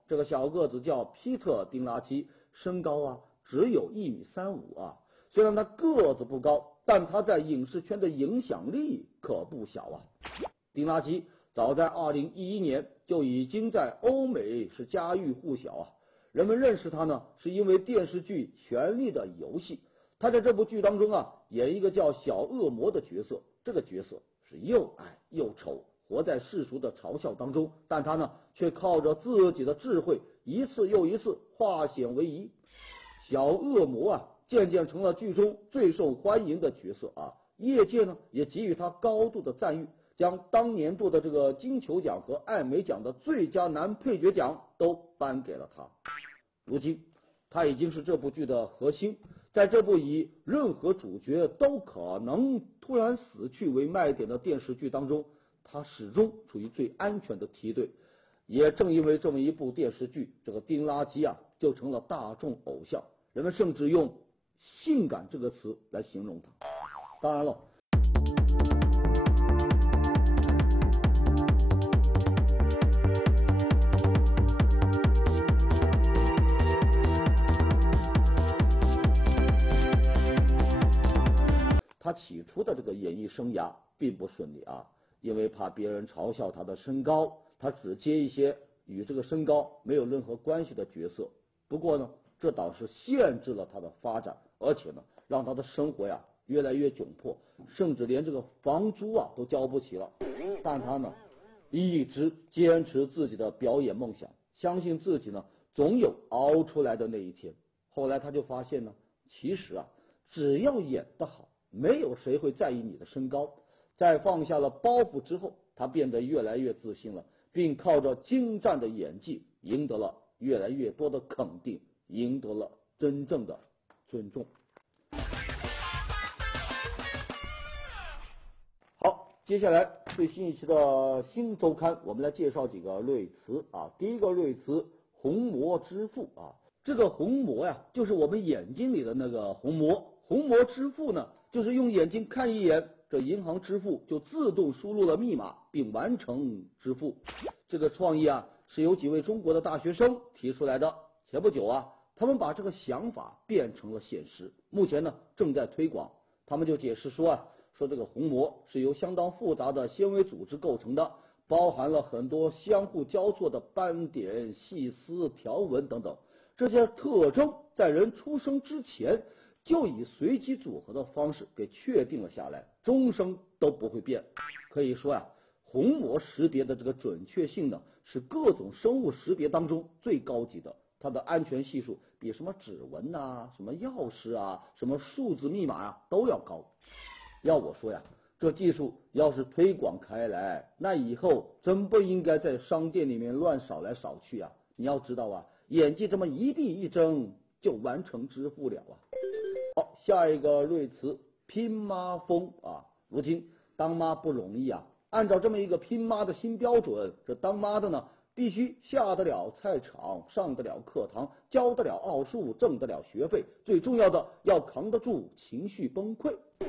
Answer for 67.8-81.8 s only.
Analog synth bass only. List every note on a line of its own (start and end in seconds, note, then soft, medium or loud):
68.15 68.29 D2 loud
68.60 68.67 D2 medium
68.71 68.85 D2 loud
69.04 69.18 A1 medium
69.48 69.63 D2 medium
69.93 70.07 D2 medium
70.37 70.44 D2 medium
70.48 70.63 D2 loud
70.82 70.96 A1 medium
71.26 71.40 D2 medium
71.71 71.85 G2 medium
72.15 72.22 G2 medium
72.26 72.40 G2 loud
72.59 72.74 D2 medium
73.04 73.18 G2 medium
73.48 73.63 G2 loud
73.93 74.00 G2 medium
74.04 74.18 G2 loud
74.37 74.52 G2 medium
74.82 74.96 G2 medium
75.26 75.40 E2 loud
75.71 75.78 E2 medium
75.82 75.96 E2 loud
76.15 76.29 A#1 medium
76.59 76.74 E2 medium
77.04 77.18 E2 loud
77.48 77.56 E2 medium
77.59 77.74 E2 loud
77.93 78.07 A#1 medium
78.37 78.52 E2 medium
78.82 78.96 C2 loud
79.26 79.33 C2 medium
79.37 79.52 C2 loud
79.71 79.85 G1 loud
80.15 80.29 C2 medium
80.59 80.74 C2 loud
81.04 81.11 C2 medium
81.15 81.29 C2 loud
81.48 81.63 C2 medium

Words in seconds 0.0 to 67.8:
这个小个子叫皮特·丁拉基，身高啊只有一米三五啊。虽然他个子不高，但他在影视圈的影响力可不小啊。丁拉基早在二零一一年就已经在欧美是家喻户晓啊。人们认识他呢，是因为电视剧《权力的游戏》。他在这部剧当中啊，演一个叫小恶魔的角色。这个角色是又矮又丑，活在世俗的嘲笑当中。但他呢，却靠着自己的智慧，一次又一次化险为夷。小恶魔啊，渐渐成了剧中最受欢迎的角色啊。业界呢，也给予他高度的赞誉。将当年度的这个金球奖和艾美奖的最佳男配角奖都颁给了他。如今，他已经是这部剧的核心。在这部以任何主角都可能突然死去为卖点的电视剧当中，他始终处于最安全的梯队。也正因为这么一部电视剧，这个丁拉基啊，就成了大众偶像。人们甚至用“性感”这个词来形容他。当然了，